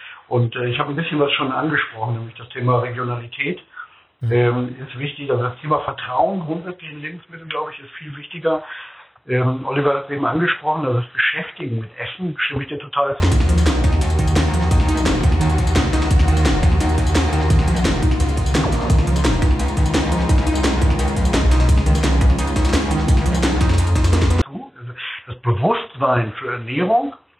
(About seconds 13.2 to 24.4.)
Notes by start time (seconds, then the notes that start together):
Already playing: F2
13.23 snare, ride
13.32 D#2 D#3 A#3 F4 F#4, kick, closed hi-hat, ride, tambourine
13.40 snare
13.49 F3, closed hi-hat, ride
13.58 snare, closed hi-hat, tambourine
13.66 D#4, snare, closed hi-hat, ride, tambourine
13.75 tambourine
13.84 D#2 D#4, kick, snare, closed hi-hat, ride
13.93 snare
14.01 snare, closed hi-hat, ride, tambourine
14.10 closed hi-hat, tambourine
14.19 D#3, kick, closed hi-hat, ride
14.27 closed hi-hat, tambourine
14.36 D#2 D#3, snare, closed hi-hat, open hi-hat
14.45 ride
14.54 F3, closed hi-hat, ride, tambourine
14.62 snare
14.71 D#4, kick, closed hi-hat, ride, tambourine
14.80 snare
14.89 D#4, closed hi-hat, ride, tambourine
14.97 closed hi-hat, tambourine
15.06 snare, closed hi-hat, ride, tambourine
15.15 tambourine
15.23 D#2 D#3, kick, closed hi-hat, ride
15.32 snare
15.41 D#3, closed hi-hat, ride, tambourine
15.50 closed hi-hat, tambourine
15.58 F3, kick, closed hi-hat, ride
15.67 closed hi-hat, tambourine
15.76 C#2 D#4, snare, closed hi-hat, ride
15.84 kick
15.93 D#4, snare, closed hi-hat, ride, tambourine
16.02 snare, ride
16.11 D#2, kick, closed hi-hat, ride, tambourine
16.19 snare
16.28 D#3, closed hi-hat, ride
16.37 snare, closed hi-hat, tambourine
16.45 D#3, snare, closed hi-hat, ride, tambourine
16.54 tambourine
16.63 D#2 F3, kick, snare, closed hi-hat, ride
16.72 snare
16.80 D#4, snare, closed hi-hat, ride, tambourine
16.89 closed hi-hat, tambourine
16.98 D#4, kick, closed hi-hat, ride
17.07 closed hi-hat, tambourine
17.15 D#2, snare, closed hi-hat, open hi-hat
17.24 ride
17.33 D#3, closed hi-hat, ride, tambourine
17.41 snare
17.50 D#3, kick, closed hi-hat, ride, tambourine
17.59 snare
17.68 F3, closed hi-hat, ride, tambourine
17.76 closed hi-hat, tambourine
17.85 D#4, snare, closed hi-hat, ride, tambourine
17.94 tambourine
18.02 D#4, kick, closed hi-hat, ride
18.11 snare
18.20 C#2, closed hi-hat, ride, tambourine
18.29 closed hi-hat, tambourine
18.37 D#3, kick, closed hi-hat, ride
18.46 closed hi-hat, tambourine
18.55 D#3, snare, closed hi-hat, ride
18.64 kick, zap
18.72 A#1 A#3, snare, closed hi-hat, ride, tambourine
18.81 snare
18.90 C#2 C#3 D#3 G#3 D#4, kick, closed hi-hat, ride, tambourine
18.98 snare
19.07 F3, closed hi-hat, ride
19.16 snare, closed hi-hat, tambourine
19.25 D#4, snare, closed hi-hat, ride, tambourine
19.33 tambourine
19.42 C#2 D#4, kick, snare, closed hi-hat, ride
19.51 snare
19.59 snare, closed hi-hat, ride, tambourine
19.68 closed hi-hat, tambourine
19.77 D#3, kick, closed hi-hat, ride
19.86 closed hi-hat, tambourine
19.94 C#2 D#3, snare, closed hi-hat, open hi-hat
20.03 ride
20.12 F3, closed hi-hat, ride, tambourine
20.20 snare
20.29 D#4, kick, closed hi-hat, ride, tambourine
20.38 snare
20.47 D#4, closed hi-hat, ride, tambourine
20.55 C2, closed hi-hat, tambourine
20.64 snare, closed hi-hat, ride, tambourine
20.73 tambourine
20.82 C#2 D#3, kick, closed hi-hat, ride
20.90 snare
20.99 D#3, closed hi-hat, ride, tambourine
21.08 closed hi-hat, tambourine
21.16 F3, kick, closed hi-hat, ride
21.25 closed hi-hat, tambourine
21.34 B1 D#4, snare, closed hi-hat, ride
21.43 kick
21.51 D#4, snare, closed hi-hat, ride, tambourine
21.60 snare, ride
21.69 C#2 C#4, kick, closed hi-hat, ride, tambourine
21.77 snare
21.86 D#3, closed hi-hat, ride
21.95 snare, closed hi-hat, tambourine
22.04 D#3, snare, closed hi-hat, ride, tambourine
22.12 tambourine
22.21 C#2 F3, kick, closed hi-hat, ride
22.30 snare
22.39 D#4, snare, closed hi-hat, ride, tambourine
22.47 closed hi-hat, tambourine
22.56 D#4, kick, snare, closed hi-hat, ride
22.65 snare, closed hi-hat, ride, tambourine
22.69 snare, ride
22.73 C#2, snare, closed hi-hat, open hi-hat
22.82 ride
22.91 D#3, closed hi-hat, ride, tambourine
23.00 snare
23.08 D#3, kick, closed hi-hat, ride, tambourine
23.17 snare
23.26 F3, closed hi-hat, ride, tambourine
23.34 C2, closed hi-hat, tambourine
23.43 D#4, snare, closed hi-hat, ride, tambourine
23.52 tambourine
23.61 F2 D#4, kick, snare, closed hi-hat, ride
23.69 snare, ride
23.74 snare, ride
23.78 closed hi-hat, ride, tambourine
23.87 closed hi-hat, tambourine
23.96 D#4, kick, snare, closed hi-hat, ride
24.04 snare, closed hi-hat, ride, tambourine
24.13 A#3, snare, closed hi-hat, ride
24.22 kick, snare, ride
24.30 B3, closed hi-hat, ride, tambourine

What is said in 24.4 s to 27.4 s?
zu. Also das Bewusstsein für Ernährung